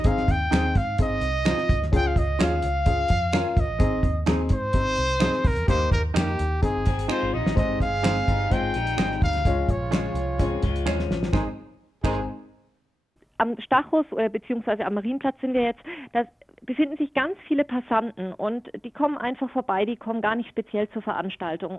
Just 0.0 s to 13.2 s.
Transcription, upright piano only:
\new Staff \with { instrumentName = "Upright piano" } { \time 4/4 \key aes \major \tempo 4 = 128 <c' ees' aes'>8 r8 <c' ees' aes'>8 r8 <c' ees' aes'>8 r8 <c' ees' f'>8 r8 | <des' f' aes'>8 r8 <des' f' aes'>8 r8 <des' f' aes'>8 r8 <des' f' bes'>8 r8 | <c' ees' aes'>8 r8 <c' ees' aes'>8 r8 <c' ees' g'>8 r8 <c' ees' aes'>8 r8 | <bes ees' g'>8 r8 <bes ees' g'>8 r8 <c' ees' aes'>8 r8 <c' ees' g'>8 r8 |
<aes c' ees' c''>8 r8 <aes c' ees' c''>8 r8 <aes c' ees' c''>8 r8 <aes c' ees' c''>8 r8 | <aes des' f' des''>8 r8 <aes des' f' des''>8 r8 <aes des' f' des''>8 r8 <aes des' f' des''>8 r8 | <aes c' ees' c''>8 r4 <aes c' ees' c''>8 r2 | }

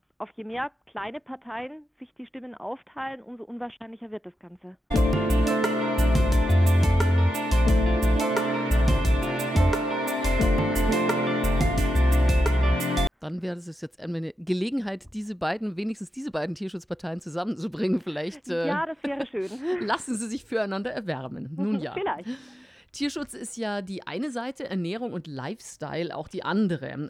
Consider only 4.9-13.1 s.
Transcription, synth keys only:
\new Staff \with { instrumentName = "Synth keys" } { \time 4/4 \key bes \lydian \tempo 4 = 88 <a d' e' c''>8. <d' c'' e''>2.~ <d' c'' e''>16 | <a d' e' c''>16 r8 <d' c'' e''>2 <d' c'' e''>4~ <d' c'' e''>16 | <a d' f' c''>8. <a d' f' c''>2.~ <a d' f' c''>16 | }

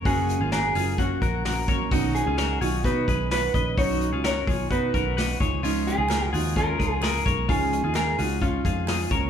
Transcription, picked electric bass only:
\new Staff \with { instrumentName = "Picked electric bass" } { \clef bass \time 4/4 \key cis \mixolydian \tempo 4 = 129 fis,,8. gis,,8. fis,,4 ais,,4. | b,,8. cis,8. b,,8 b,8 b,,4 ais,,8 | b,,8. cis,8. b,,8 b,8 b,,4 cis,8~ | cis,8. cis,8. dis,4 cis,4 b,,8 |
cis,8. dis,8. cis,4 eis,4 cis,8 | }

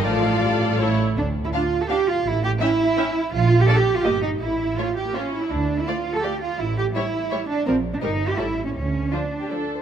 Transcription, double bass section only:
\new Staff \with { instrumentName = "Double bass section" } { \clef bass \time 3/4 \key d \minor \tempo 4 = 166 a,,2~ a,,8 r8 | d,4 r2 | a,,4 r2 | bes,,4 r4 g,,4 |
a,,4 r2 | d,4 r2 | a,,4 r2 | bes,,4 g,,4 a,,4 |
d,4 r2 | }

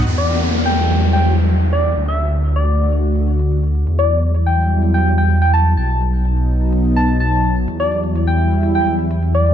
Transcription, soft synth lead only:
\new Staff \with { instrumentName = "Soft synth lead" } { \time 4/4 \key e \minor \tempo 4 = 126 r16 d''8 r8 g''8. r16 g''8 r8. d''8 | r16 e''8 r8 d''8. r2 | r16 d''8 r8 g''8. r16 g''8 g''8 g''16 a''8 | a''8 r2 a''8 a''8. r16 |
r16 d''8 r8 g''8. r16 g''8 r8. d''8 | }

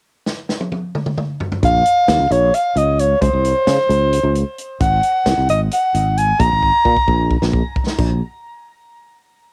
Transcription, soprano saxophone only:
\new Staff \with { instrumentName = "Soprano saxophone" } { \time 7/8 \key bes \minor \tempo 4 = 132 r2. r8 | f''4. des''8 f''8 ees''8 des''8 | c''2. r8 | ges''4. ees''8 ges''4 aes''8 |
bes''2~ bes''8 r4 | r2. r8 | }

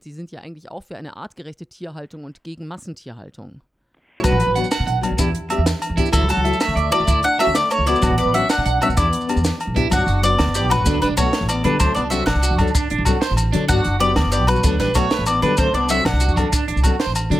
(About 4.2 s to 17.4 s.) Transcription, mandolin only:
\new Staff \with { instrumentName = "Mandolin" } { \time 12/8 \key d \major \tempo 4. = 127 b'4 r1 r4 | a'8 a'4 e''4 d''4 fis''8 e''8 d''8 cis''8 d''8~ | d''8 d''8 e''8 fis''4 e''8 d''2 r4 | fis''4 d''4 d''8 b'4 b'8 cis''4 d''8 b'8 |
c''8 d''8 e''8 fis''4. r2. | fis''4 d''4 d''8 b'4 b'8 cis''4 d''8 b'8 | c''8 d''8 e''8 fis''4. r2. | }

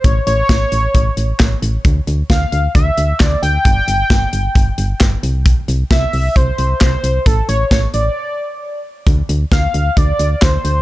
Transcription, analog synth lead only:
\new Staff \with { instrumentName = "Analog synth lead" } { \time 4/4 \key d \minor \tempo 4 = 133 cis''8 cis''2. r8 | r4 f''4 e''4 d''8 g''8~ | g''2.~ g''8 r8 | r4 e''4 c''4 c''4 |
a'8 cis''8 cis''8 d''2 r8 | r4 f''4 d''4 c''4 | }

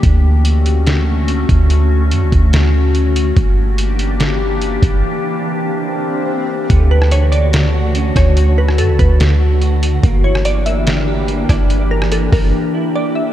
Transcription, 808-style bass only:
\new Staff \with { instrumentName = "808-style bass" } { \clef bass \time 4/4 \key d \major \tempo 4 = 144 d,2.~ d,8 d,8~ | d,4 fis,16 d,16 d,2~ d,8 | g,,2.~ g,,8 g,,8 | r1 |
d,2.~ d,8 d,8~ | d,4 fis,16 d,16 d,2~ d,8 | g,,2.~ g,,8 g,,8~ | g,,4. g,,8 r2 | }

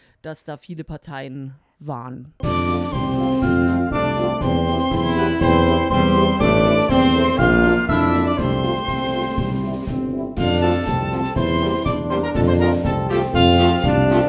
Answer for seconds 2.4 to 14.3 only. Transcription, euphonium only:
\new Staff \with { instrumentName = "Euphonium" } { \time 2/4 \key c \major \tempo 4 = 121 d'4 c'4 | f'4 d'4 | c'4. b8 | c'4 c'4 |
\key f \major d'4 c'4 | f'4 e'8. d'16 | c'2~ | c'4. r8 |
d'4 c'4 | e'4 d'4~ | d'4 c'4~ | c'4 d'4 | }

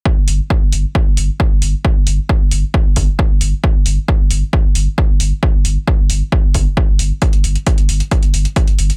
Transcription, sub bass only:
\new Staff \with { instrumentName = "Sub bass" } { \clef bass \time 4/4 \key c \minor \tempo 4 = 134 r16 g,,16 g,,16 r8 g,,16 g,,16 r8 g,,16 g,,16 r8 g,,16 g,,16 r16 | r16 g,,16 g,,16 r8 g,,16 g,,16 r8 g,,16 g,,16 r8 g,,16 g,,16 r16 | r16 g,,16 g,,16 r8 g,,16 g,,16 r8 g,,16 g,,16 r8 g,,16 g,,16 r16 | r16 g,,16 g,,16 r8 g,,16 g,,16 r8 g,,16 g,,16 r8 g,,16 g,,16 r16 |
r16 g,,16 g,,16 r8 g,,16 g,,16 r8 g,,16 g,,16 r8 g,,16 g,,16 r16 | }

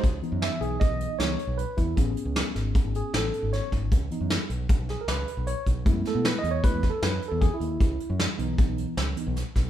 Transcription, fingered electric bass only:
\new Staff \with { instrumentName = "Fingered electric bass" } { \clef bass \time 5/4 \key cis \minor \tempo 4 = 154 cis,8 r16 fis,8 r16 b,,8 r16 b,,8 r16 cis,8 r16 b,,8 r16 e,8 | a,,8 r16 cis,8 r16 gis,,8 r16 gis,,8 r16 a,,8 r16 gis,,8 r16 gis,,8 | cis,8 r16 fis,8 r16 b,,8 r16 b,,8 r16 cis,8 r16 b,,8 r16 b,,8 | fis,8 r16 b,8 r16 e,8 r16 e,8 r16 fis,8 r16 e,8 r16 dis,8 |
cis,8 r16 fis,8 r16 b,,8 r16 b,,8 r16 cis,8 r16 b,,8 r16 b,,8 | }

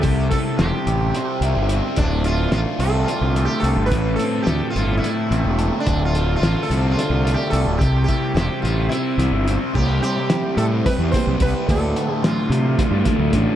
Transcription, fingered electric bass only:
\new Staff \with { instrumentName = "Fingered electric bass" } { \clef bass \time 7/8 \key d \minor \tempo 4 = 108 c,8 r8 e,,16 r16 a,,8 r8 c,16 g,,8 r16 | d,,4 a,,16 r16 c,8 r16 c,8 r16 c,16 g,,16 | a,,8 r8 d,16 r16 g,,8 r8 a,,16 e,,8 r16 | d,,4 a,,16 r16 c,8 r16 c,8 r16 c,16 d,,16 |
c,8 r8 e,,16 r16 a,,8 r8 c,16 g,,8 r16 | c,8 r4 a,8 r16 e,16 r16 c,16 c,16 r16 | d,8 r4 c8 r16 g,16 r16 d,16 a,,16 r16 | }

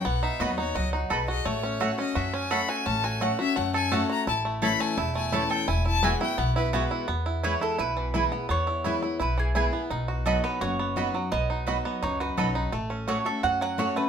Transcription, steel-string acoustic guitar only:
\new Staff \with { instrumentName = "Steel-string acoustic guitar" } { \time 4/4 \key e \major \tempo 4 = 170 << { r4 <fis b dis' fis'>8 <dis' fis'>8 r2 | r4 <a cis' fis'>8 <cis' fis'>8 r4 <a cis' fis'>4 | r4 <a cis' fis'>8 <cis' fis'>8 r4 <a cis' fis'>4 | r4 <e a cis' e'>4 r4 <e a cis' e'>4 |
r4 <e gis b fis'>8 <b fis'>8 r4 <e gis b fis'>4 | r4 <e gis b e'>4 r4 <e gis b e'>8 <b e'>8 | r4 <e gis b e'>8 <b e'>8 r4 <e gis b e'>8 <b e'>8 | r4 <fis b dis' fis'>4 r4 <fis b dis' fis'>8 <dis' fis'>8 |
r4 <fis b dis' fis'>4 r4 <fis b dis' fis'>8 <dis' fis'>8 | r4 <a cis' fis'>8 <cis' fis'>8 r4 <a cis' fis'>8 <cis' fis'>8 | } \\ { b,2 fis4 gis'4 | a2 cis'2 | a2 cis'2 | a,2 e,2 |
e,2 b,2 | e,2 b,2 | e,2 b,2 | b,2 fis,2 |
b,2 fis,2 | a2 cis'2 | } >> }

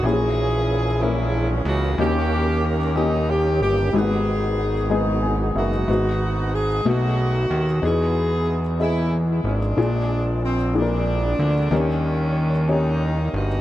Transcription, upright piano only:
<<
  \new Staff \with { instrumentName = "Upright piano" } { \time 6/8 \key gis \minor \tempo 4. = 62 <ais cis' e' g' gis'>4 r8 <ais cis' e' ais'>4 r8 | <ais cis' dis' fis' g'>4 r8 <ais cis' dis' g'>4 r8 | <gis ais b dis' fis'>4 r8 <gis b dis' gis'>4 r8 | <gis b dis' fis'>4 r8 <a b dis' fis'>4 r8 |
<b dis' gis'>4 r8 <b e' gis' dis''>4 r8 | <ais d' eis' gis'>4 r8 <ais d' eis' gis' ais'>4 r8 | <cis' dis' g' ais'>4 r8 <cis' dis' g' cis''>4 r8 | }
  \new Staff \with { instrumentName = "Upright piano" } { \clef bass \time 6/8 \key gis \minor ais,4. r4. | dis4. r4. | gis,4. r8 gis''8 e''8 | gis,4. b,4. |
e4. r4. | ais,4. r4. | dis4. r4. | }
>>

